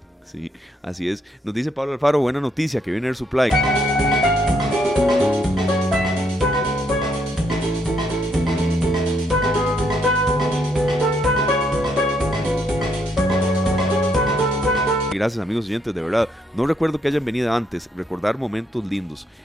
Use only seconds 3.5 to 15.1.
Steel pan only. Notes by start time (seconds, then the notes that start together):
3.52 F#5
3.60 F#5
3.68 F#5
3.74 F#5
3.82 F#5
3.89 F#5
3.95 F#5
4.04 F#5
4.12 F#5
4.23 F5
5.68 C#5
5.92 E5
6.41 B4
6.90 C#5
9.31 B4
9.55 G#4
10.04 B4
11.01 A4
11.25 B4
11.48 C#5
11.97 C#5
13.17 C#5
13.25 C#5
13.34 C#5
13.41 C#5
13.48 C#5
13.56 C#5
13.64 C#5
13.72 C#5
13.79 C#5
13.88 C#5
13.96 C#5
14.02 C#5
14.14 B4
14.39 A4
14.65 B4
14.87 A4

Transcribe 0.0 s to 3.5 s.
Sí, así es. Nos dice Pablo Alfaro, buena noticia que viene Air Supply.